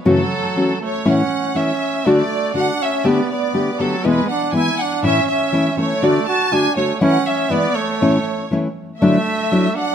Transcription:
X:1
M:2/4
L:1/8
Q:1/4=121
K:F#m
V:1 name="Violin section"
A3 c | [K:A] f2 e2 | d2 f e | d d2 A |
B f g f | e e2 c | d a g c | f e d c- |
c2 z2 | [K:D] e3 f |]
V:2 name="Trumpet"
F,3 A, | [K:A] C2 C2 | A,2 D C | B, B,2 F, |
G, D E D | C C2 A, | A, F D A, | C C B, A,- |
A,2 z2 | [K:D] A,3 D |]
V:3 name="Nylon-string guitar"
[F,,C,E,A,CF] z [E,A,CF] z | [K:A] [A,,E,A,CE] z [E,A,CE] z | [D,A,DF] z [D,A,DF] z | [D,A,B,=G] z [D,A,B,G] [D,A,B,G] |
[E,,B,,E,G,B,E] z [E,G,B,E] z | [A,,E,A,CE] z [E,A,CE] [E,A,CE] | [D,A,DF] z [D,A,DF] [D,A,DF] | [E,A,CE] z [E,G,B,E] z |
[A,,E,A,CE] z [E,A,CE] z | [K:D] [D,F,A,DE] z [F,A,DE] z |]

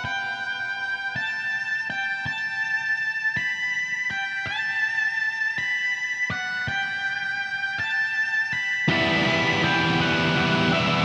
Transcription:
X:1
M:6/8
L:1/8
Q:3/8=54
K:Em
V:1 name="Lead electric guitar"
g3 a2 g | a3 b2 g | a3 b2 f | g3 a2 b |
b2 g f2 e |]
V:2 name="Distorted electric guitar"
z6 | z6 | z6 | z6 |
[E,G,B,E] [G,B,E] [E,G,B,E] [G,B,E] [E,G,B,E] [G,B,E] |]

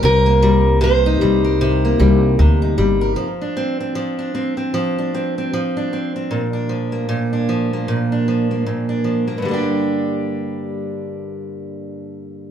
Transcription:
X:1
M:4/4
L:1/16
Q:"Swing 16ths" 1/4=76
K:Gm
V:1 name="Steel-string acoustic guitar"
B4 c8 z4 | z16 | z16 | z16 |]
V:2 name="Steel-string acoustic guitar"
[C,B] B, G,2 C, E G, B C, B, G,2 C, E G, B | F, D C C F, D C C F, D C C F, D C C | B,, D F, B, B,, D F, B, B,, D F, B, B,, D F, B, | [G,,D,G,B,DG]16 |]
V:3 name="Upright bass" clef=bass
C,,6 C,,4 C,,2 D,,2 G,,,2 | z16 | z16 | z16 |]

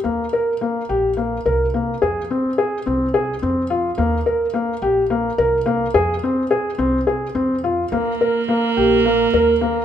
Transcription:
X:1
M:7/8
L:1/8
Q:1/4=106
K:Ebmix
V:1 name="Felt piano"
B, B B, G B, B B, | A C A C A C F | B, B B, G B, B B, | A C A C A C F |
B, B B, G B, B B, |]
V:2 name="Viola"
z6 z | z6 z | z6 z | z6 z |
B,6- B, |]
V:3 name="Upright bass" clef=bass
E,, z2 B,,,2 C,,2 | F,, z2 C,,2 F,,2 | E,, z2 B,,,2 C,,2 | F,, z2 C,,2 F,,2 |
E,, z2 B,,,2 E,,2 |]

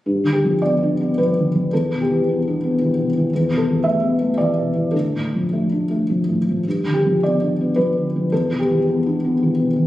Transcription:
X:1
M:3/4
L:1/8
Q:1/4=110
K:Gmix
V:1 name="Felt piano"
z G d2 B2 | A G4 z | z A e2 d2 | A4- A z |
z G d2 B2 | A G4 z |]
V:2 name="Felt piano" clef=bass
(3G,, D, F, (3B, D B, (3F, D, F, | (3E,, B,, E, (3B, D B, (3E, B,, E, | (3E,, B,, E, (3A, B, A, (3E, B,, E, | (3D,, A,, F, (3A, D A, (3F, A,, F, |
(3G,, D, F, (3B, D B, (3F, D, F, | (3E,, B,, E, (3B, D B, (3E, B,, E, |]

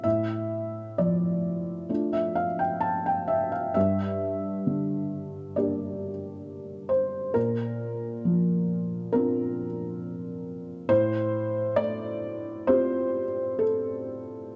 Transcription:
X:1
M:4/4
L:1/16
Q:1/4=67
K:Dm
V:1 name="Felt piano"
e4 d4- d e f g a g e f | e8 d6 c2 | B8 B8 | c4 d4 c4 A4 |]
V:2 name="Felt piano"
A,,4 F,4 [A,DF]8 | G,,4 D,4 [B,DG]8 | B,,4 F,4 [CDF]8 | A,,4 A,4 [CFG]8 |]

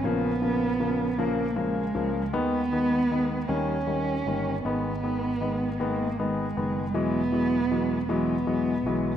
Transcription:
X:1
M:6/8
L:1/8
Q:3/8=52
K:G#m
V:1 name="Cello"
B,3 A, G,2 | B,3 C3 | B,3 A, G,2 | B,3 B,3 |]
V:2 name="Grand piano" clef=bass
[C,^E,A,] [C,E,A,] [C,E,A,] [C,E,A,] [C,E,A,] [C,E,A,] | [D,G,B,] [D,G,B,] [D,G,B,] [D,=G,A,] [D,G,A,] [D,G,A,] | [D,G,B,] [D,G,B,] [D,G,B,] [D,G,B,] [D,G,B,] [D,G,B,] | [E,F,G,] [E,F,G,] [E,F,G,] [E,F,G,] [E,F,G,] [E,F,G,] |]
V:3 name="Fretless electric bass" clef=bass
A,,,4- A,,, C,, | D,,3 D,,2 =G,,, | G,,,4- G,,, F,,, | E,,,4- E,,, B,,, |]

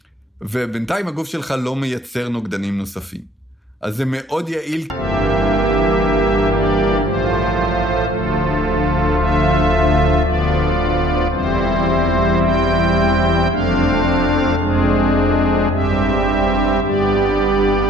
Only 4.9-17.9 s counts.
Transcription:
X:1
M:3/4
L:1/8
Q:1/4=56
K:C
V:1 name="Pipe organ"
e3 d c2 | A2 e2 d2 | c2 g2 f2 | _A2 e2 d2 |]
V:2 name="Pipe organ" clef=bass
[G,,,G,,E,_B,G]4 [A,,,A,,F,A,F]2 | [D,,,D,,F,A,F]4 [D,,,D,,F,B,F]2 | [E,,,E,,G,CE]4 [F,,,F,,A,CD]2 | [F,,,F,,_A,CD]2 [G,,,G,,G,CG]2 [G,,,G,,G,B,G]2 |]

